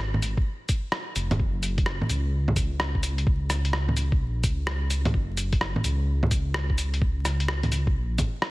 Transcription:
Already playing: detuned saw bass G#1
0.14 low bongo
0.22 detuned saw bass G#1, closed hi-hat, cabasa
0.37 kick
0.69 kick, closed hi-hat, cabasa
0.92 cross-stick
1.16 detuned saw bass F1, closed hi-hat, cabasa
1.31 closed hi-hat, low bongo
1.39 detuned saw bass F#1, kick
1.63 closed hi-hat, cabasa
1.78 kick, closed hi-hat
1.86 cross-stick
2.01 low bongo
2.09 detuned saw bass C#2, closed hi-hat, cabasa
2.48 low bongo
2.56 kick, closed hi-hat, cabasa
2.80 cross-stick
2.95 kick
3.03 closed hi-hat, cabasa
3.18 closed hi-hat
3.27 kick
3.50 cross-stick, closed hi-hat, cabasa
3.65 closed hi-hat
3.73 cross-stick
3.88 low bongo
3.97 detuned saw bass C#2, closed hi-hat, cabasa
4.12 kick
4.20 detuned saw bass A#1
4.44 detuned saw bass C#2, kick, closed hi-hat, cabasa
4.67 cross-stick
4.91 closed hi-hat, cabasa
5.05 closed hi-hat, low bongo
5.14 detuned saw bass F#1, kick
5.37 closed hi-hat, cabasa
5.53 kick, closed hi-hat
5.61 cross-stick
5.76 low bongo
5.84 detuned saw bass C#2, closed hi-hat, cabasa
6.23 low bongo
6.31 kick, closed hi-hat, cabasa
6.54 cross-stick
6.70 kick
6.78 closed hi-hat, cabasa
6.94 closed hi-hat
7.02 kick
7.25 cross-stick, closed hi-hat, cabasa
7.40 closed hi-hat
7.48 cross-stick
7.63 closed hi-hat, low bongo
7.72 detuned saw bass C#2, closed hi-hat, cabasa
7.87 kick
7.95 detuned saw bass A#1
8.18 kick, closed hi-hat, low bongo, cabasa
8.42 cross-stick

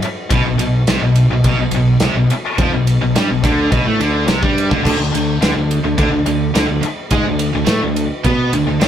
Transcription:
0.02 muted fingered electric bass stroke, muted distorted electric guitar stroke, ride
0.30 fingered electric bass B1, distorted electric guitar B2, kick, ride
0.45 fingered electric bass B1, distorted electric guitar B2
0.59 fingered electric bass B1, distorted electric guitar B2, ride
0.87 fingered electric bass C2, distorted electric guitar C3, snare, ride
1.02 fingered electric bass B1, distorted electric guitar B2
1.16 ride
1.29 fingered electric bass B1, distorted electric guitar B2
1.44 fingered electric bass B1, distorted electric guitar B2, kick, ride
1.59 fingered electric bass B1, distorted electric guitar B2
1.71 fingered electric bass B1, ride
1.76 distorted electric guitar B2
2.00 fingered electric bass C2, snare, ride
2.04 distorted electric guitar C3
2.14 fingered electric bass B1, distorted electric guitar B2
2.30 muted distorted electric guitar stroke, ride
2.58 fingered electric bass F2, distorted electric guitar F3, kick, ride
2.73 fingered electric bass B1, distorted electric guitar B2
2.87 ride
3.02 fingered electric bass B1, distorted electric guitar B2
3.16 fingered electric bass G2, distorted electric guitar G3, snare, ride
3.30 fingered electric bass B1, distorted electric guitar B2
3.43 fingered electric bass D2, distorted electric guitar D3, kick, ride
3.72 fingered electric bass B1, distorted electric guitar B2, kick, ride
3.87 fingered electric bass A2, distorted electric guitar A3
4.00 fingered electric bass D2, distorted electric guitar D3, ride
4.28 fingered electric bass C2, distorted electric guitar C3, snare, ride
4.42 fingered electric bass G2, distorted electric guitar G3, kick
4.58 ride
4.69 fingered electric bass D2, distorted electric guitar D3, kick
4.84 fingered electric bass D2, distorted electric guitar D3, kick, crash
4.98 fingered electric bass D2, distorted electric guitar D3
5.14 fingered electric bass D2, distorted electric guitar D3, ride
5.42 fingered electric bass D2, distorted electric guitar D3, snare, ride
5.56 fingered electric bass D2, distorted electric guitar D3
5.71 ride
5.84 fingered electric bass D2, distorted electric guitar D3
5.98 fingered electric bass D2, distorted electric guitar D3, kick, ride
6.11 fingered electric bass D2, distorted electric guitar D3
6.26 fingered electric bass D2, distorted electric guitar D3, ride
6.54 fingered electric bass D2, distorted electric guitar D3, snare, ride
6.67 fingered electric bass D2, distorted electric guitar D3
6.81 muted distorted electric guitar stroke, muted fingered electric bass stroke, ride
7.11 fingered electric bass G#2, distorted electric guitar G#3, kick, ride
7.25 fingered electric bass D2, distorted electric guitar D3
7.39 ride
7.53 fingered electric bass D2, distorted electric guitar D3
7.65 fingered electric bass A2, distorted electric guitar A3, snare, ride
7.70 distorted electric guitar A3
7.81 fingered electric bass D2, distorted electric guitar D3
7.96 ride
8.24 fingered electric bass B2, distorted electric guitar B3, kick, ride
8.53 fingered electric bass D2, distorted electric guitar D3, ride
8.67 fingered electric bass D2, distorted electric guitar D3
8.80 fingered electric bass D2, distorted electric guitar D3, snare, ride

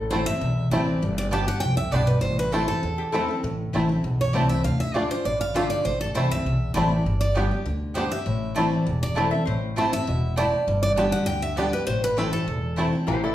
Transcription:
Already playing: upright bass A1, steel-string acoustic guitar A2
0.10 steel-string acoustic guitar E3 A3 C4 E4 C5, five-string banjo A3 E4, mandolin C4 E4 C5 A5
0.26 steel-string acoustic guitar C4 E4 E5
0.41 upright bass B1, steel-string acoustic guitar E2
0.71 upright bass A1, steel-string acoustic guitar E3 A3 C4 E4 D5, five-string banjo A3 E4, mandolin C4 E4 C5 A5
1.02 upright bass G1, steel-string acoustic guitar G2
1.18 steel-string acoustic guitar D5
1.31 steel-string acoustic guitar D3 G3 B3 G4 A5, mandolin B3 G4 D5 G5, five-string banjo B3 D4 G4
1.47 steel-string acoustic guitar B3 G4 F#5
1.60 upright bass C2, steel-string acoustic guitar F2 G5
1.77 steel-string acoustic guitar E5
1.91 upright bass B1, steel-string acoustic guitar G2 D5, mandolin B3 G4 D5 G5, five-string banjo B3 D4 G4
2.07 steel-string acoustic guitar B4
2.21 upright bass A1, steel-string acoustic guitar A2 C5
2.39 steel-string acoustic guitar B4
2.52 steel-string acoustic guitar E3 A3 C4 E4 A4, five-string banjo A3 E4, mandolin C4 E4 C5 A5
2.68 steel-string acoustic guitar A4
2.83 steel-string acoustic guitar E2, upright bass E2
2.98 resonator guitar played with a steel bar G4
3.12 steel-string acoustic guitar E3 A3 C4 E4, five-string banjo A3 E4, mandolin C4 E4 C5 A5, resonator guitar played with a steel bar A4
3.28 steel-string acoustic guitar C4 E4
3.43 upright bass A1, steel-string acoustic guitar A2
3.73 upright bass A1, steel-string acoustic guitar E3 A3 C4 E4, five-string banjo A3 E4, mandolin C4 E4 C5 A5
3.89 steel-string acoustic guitar C4 E4
4.04 upright bass B1, steel-string acoustic guitar E2
4.21 steel-string acoustic guitar C#5
4.33 upright bass C2, steel-string acoustic guitar E3 A3 C4 E4 D5, five-string banjo A3 E4, mandolin C4 E4 C5 A5
4.49 steel-string acoustic guitar E5
4.64 upright bass D2, steel-string acoustic guitar D3 F5
4.80 steel-string acoustic guitar E5
4.94 steel-string acoustic guitar D3 A3 D4 F4 D5, mandolin A3 F4 D5 A5, five-string banjo A3 D4 F4
5.10 steel-string acoustic guitar D4 F4 C5
5.25 upright bass A1, steel-string acoustic guitar A2 D5
5.41 steel-string acoustic guitar F5
5.54 steel-string acoustic guitar D3 A3 D4 F4 E5, mandolin A3 F4 D5 A5, five-string banjo A3 D4 F4
5.70 steel-string acoustic guitar D5
5.85 upright bass A1, steel-string acoustic guitar A2 C5
6.01 steel-string acoustic guitar A4
6.14 upright bass C2, steel-string acoustic guitar E3 A3 C4 E4 C5, five-string banjo A3 E4, mandolin C4 E4 C5 A5
6.31 steel-string acoustic guitar C4 E4 E5
6.45 upright bass B1, steel-string acoustic guitar E2
6.74 upright bass A1, steel-string acoustic guitar E3 A3 C4 E4 D5, five-string banjo A3 E4, mandolin C4 E4 C5 A5
6.91 steel-string acoustic guitar C4 E4
7.05 upright bass G1, steel-string acoustic guitar G2
7.21 steel-string acoustic guitar D5
7.34 steel-string acoustic guitar D3 G3 B3 G4, mandolin B3 G4 D5 G5, five-string banjo B3 D4 G4
7.51 steel-string acoustic guitar B3 G4
7.66 upright bass D2, steel-string acoustic guitar D3
7.94 steel-string acoustic guitar D3 G3 B3 G4 C5, mandolin B3 G4 D5 G5, five-string banjo B3 D4 G4
8.11 steel-string acoustic guitar B3 G4 E5
8.26 upright bass A1, steel-string acoustic guitar A2
8.55 steel-string acoustic guitar E3 A3 C4 E4 D5, five-string banjo A3 E4, mandolin C4 E4 C5 A5
8.87 upright bass E1, steel-string acoustic guitar E2
9.03 steel-string acoustic guitar D5
9.15 steel-string acoustic guitar E3 A3 C4 E4, five-string banjo A3 E4, mandolin C4 E4 C5 A5, resonator guitar played with a steel bar A4
9.31 steel-string acoustic guitar C4 E4, resonator guitar played with a steel bar E5
9.45 upright bass A1, steel-string acoustic guitar A2, resonator guitar played with a steel bar C5
9.76 steel-string acoustic guitar E3 A3 C4 E4 C5, five-string banjo A3 E4, mandolin C4 E4 C5 A5
9.92 steel-string acoustic guitar C4 E4 E5
10.07 upright bass E1, steel-string acoustic guitar B2
10.36 steel-string acoustic guitar A2 D5, five-string banjo A3 E4, mandolin C4 E4 C5 A5
10.67 upright bass G1, steel-string acoustic guitar G2
10.83 steel-string acoustic guitar D5
10.96 steel-string acoustic guitar D3 G3 B3 G4 A5, mandolin B3 G4 D5 G5, five-string banjo B3 D4 G4
11.12 steel-string acoustic guitar F#5
11.26 upright bass D2, steel-string acoustic guitar D3 G5
11.42 steel-string acoustic guitar E5
11.56 steel-string acoustic guitar D3 G3 B3 G4 D5, mandolin B3 G4 D5 G5, five-string banjo B3 D4 G4
11.73 steel-string acoustic guitar B3 G4 B4
11.87 upright bass A1, steel-string acoustic guitar A2 C5
12.04 steel-string acoustic guitar B4
12.17 steel-string acoustic guitar E3 A3 C4 E4 A4, five-string banjo A3 E4, mandolin C4 E4 C5 A5
12.33 steel-string acoustic guitar A4
12.47 upright bass E1
12.76 steel-string acoustic guitar E3 A3 C4 E4, five-string banjo A3 E4, mandolin C4 E4 C5 A5
12.93 steel-string acoustic guitar C4 E4
13.07 upright bass A1, steel-string acoustic guitar A2, five-string banjo E3, resonator guitar played with a steel bar G4 C5
13.24 five-string banjo E4, resonator guitar played with a steel bar A4 D5

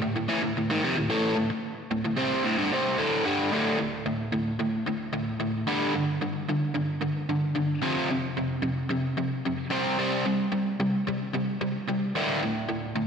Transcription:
0.02 overdriven electric guitar D2 A2
0.16 overdriven electric guitar D2 A2
0.28 overdriven electric guitar A2 E3
0.43 overdriven electric guitar D2 A2
0.57 overdriven electric guitar D2 A2
0.70 overdriven electric guitar G#2 D#3
0.84 overdriven electric guitar F2 C3
0.97 overdriven electric guitar D2 A2
1.10 overdriven electric guitar A2 E3 A3
1.35 overdriven electric guitar D2 A2
1.50 muted overdriven electric guitar stroke
1.91 overdriven electric guitar D2 A2
2.05 overdriven electric guitar D2 A2
2.17 overdriven electric guitar C3 G3 C4
2.44 overdriven electric guitar D2 A2
2.58 overdriven electric guitar G2 D3
2.73 overdriven electric guitar C3 G3 C4
2.97 overdriven electric guitar D2 A2 D3
3.25 overdriven electric guitar G2 D3 G3
3.51 overdriven electric guitar D2 A2 D3
3.78 overdriven electric guitar D2 A2
4.06 overdriven electric guitar D2 A2
4.32 overdriven electric guitar D2 A2
4.59 overdriven electric guitar D2 A2
4.86 overdriven electric guitar D2 A2
5.13 overdriven electric guitar D2 A2
5.40 overdriven electric guitar D2 A2
5.67 overdriven electric guitar G2 D3 G3
5.94 overdriven electric guitar G2 D3
6.22 overdriven electric guitar G2 D3
6.49 overdriven electric guitar G2 D3
6.75 overdriven electric guitar G2 D3
7.02 overdriven electric guitar G2 D3
7.29 overdriven electric guitar G2 D3
7.55 overdriven electric guitar G2 D3
7.82 overdriven electric guitar F2 C3 F3
8.10 overdriven electric guitar F2 C3
8.37 overdriven electric guitar F2 C3
8.62 overdriven electric guitar F2 C3
8.89 overdriven electric guitar F2 C3
9.17 overdriven electric guitar F2 C3
9.45 overdriven electric guitar F2 C3
9.70 overdriven electric guitar C3 G3 C4
9.99 overdriven electric guitar C3 G3 C4
10.25 overdriven electric guitar C3 G3
10.52 overdriven electric guitar C3 G3
10.80 overdriven electric guitar C3 G3
11.07 overdriven electric guitar C3 G3
11.33 overdriven electric guitar C3 G3
11.61 overdriven electric guitar C3 G3
11.88 overdriven electric guitar C3 G3
12.15 overdriven electric guitar D2 A2 D3
12.42 overdriven electric guitar D2 A2
12.69 overdriven electric guitar D2 A2
12.96 overdriven electric guitar D2 A2

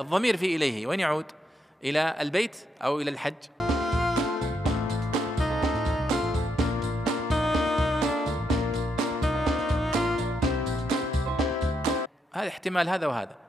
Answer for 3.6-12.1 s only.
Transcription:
Already playing: tenor saxophone F4, tonewheel organ F4 A4 C5 F5
3.68 grand piano A3 C4 F4 G4, kick, snare, closed hi-hat, tambourine
3.81 muted fingered electric bass stroke, snare
3.92 fingered electric bass A#1, kick, closed hi-hat, tambourine
4.16 grand piano A3 C4 F4 A4, clean electric guitar C4 F4 A4, snare, clap, closed hi-hat, tambourine
4.41 fingered electric bass C2, clean electric guitar C4 F4 A4, closed hi-hat, tambourine
4.53 fingered electric bass G1
4.64 fingered electric bass A1, grand piano A2 A3 C4 F4 A4, tonewheel organ D5, kick, snare, closed hi-hat, tambourine
4.90 fingered electric bass A1, closed hi-hat, tambourine
5.02 closed hi-hat
5.13 grand piano A3 C4 F4 A4, clean electric guitar C4 F4 A4, snare, clap, closed hi-hat, tambourine
5.26 muted fingered electric bass stroke
5.37 fingered electric bass C2, tenor saxophone D#4, kick, closed hi-hat, tambourine
5.50 clean electric guitar C4 F4 A4
5.61 grand piano A3 C4 F4 A4, kick, snare, closed hi-hat, tambourine
5.74 fingered electric bass A2, snare, closed hi-hat
5.85 fingered electric bass A1, kick, closed hi-hat, tambourine
5.98 fingered electric bass C2
6.10 grand piano A3 C4 F4 A4, clean electric guitar C4 F4 A4, tenor saxophone F4, snare, clap, closed hi-hat, tambourine
6.22 fingered electric bass A1
6.34 fingered electric bass A1, clean electric guitar C4 F4 A4, kick, closed hi-hat, tambourine
6.58 fingered electric bass A#1, grand piano A#2 A#3 D4 F4 A#4, tonewheel organ A#4 F5, kick, snare, closed hi-hat, tambourine
6.82 fingered electric bass A1, closed hi-hat, tambourine
7.06 grand piano A#3 D4 F4 A#4, clean electric guitar D4 F4 A#4, snare, clap, closed hi-hat, tambourine
7.19 muted fingered electric bass stroke
7.30 fingered electric bass A#1, tenor saxophone D#4, kick, closed hi-hat, tambourine
7.42 clean electric guitar D4 F4 A#4
7.54 grand piano A#3 D4 F4 A#4, kick, snare, closed hi-hat, tambourine
7.67 muted fingered electric bass stroke, snare, closed hi-hat
7.78 fingered electric bass C2, kick, closed hi-hat, tambourine
8.02 grand piano A#3 D4 F4 A4, clean electric guitar D4 F4 A#4, tenor saxophone D4, snare, clap, closed hi-hat, tambourine
8.26 fingered electric bass D2, clean electric guitar D4 F4 A#4, closed hi-hat, tambourine
8.39 fingered electric bass A1
8.49 fingered electric bass A#1, grand piano A#2 A#3 D4 F4 A#4, kick, snare, closed hi-hat, tambourine
8.74 fingered electric bass A#1, closed hi-hat, tambourine
8.98 grand piano A#3 D4 F4 A#4, clean electric guitar D4 F4 A#4, snare, clap, closed hi-hat, tambourine
9.11 muted fingered electric bass stroke
9.22 fingered electric bass C2, tenor saxophone D#4, kick, closed hi-hat, tambourine
9.34 clean electric guitar D4 F4 A#4
9.46 grand piano A#3 D4 F4 C5, kick, snare, closed hi-hat, tambourine
9.59 muted fingered electric bass stroke, snare, closed hi-hat
9.69 fingered electric bass A#1, kick, closed hi-hat, tambourine
9.94 fingered electric bass A1, grand piano A#3 D4 F4 A#4, clean electric guitar D4 F4 A#4, tenor saxophone F4, snare, clap, closed hi-hat, tambourine
10.18 fingered electric bass A#1, clean electric guitar D4 F4 A#4, closed hi-hat, tambourine
10.42 fingered electric bass C2, grand piano C3 C4 E4 G4 C5, tonewheel organ E4 G4 C5 E5, kick, snare, closed hi-hat, tambourine
10.66 fingered electric bass A#1, closed hi-hat, tambourine
10.79 closed hi-hat
10.90 grand piano C4 E4 G4 C5, clean electric guitar E4 G4 C5, snare, clap, closed hi-hat, tambourine
11.03 muted fingered electric bass stroke
11.13 fingered electric bass C2, kick, closed hi-hat, tambourine
11.26 clean electric guitar E4 G4 C5
11.38 grand piano C4 E4 G4 C5, kick, snare, closed hi-hat
11.50 muted fingered electric bass stroke, snare
11.61 fingered electric bass D2, kick, closed hi-hat, tambourine
11.85 grand piano C4 E4 G4 C5, clean electric guitar E4 G4 C5, snare, clap, closed hi-hat, tambourine

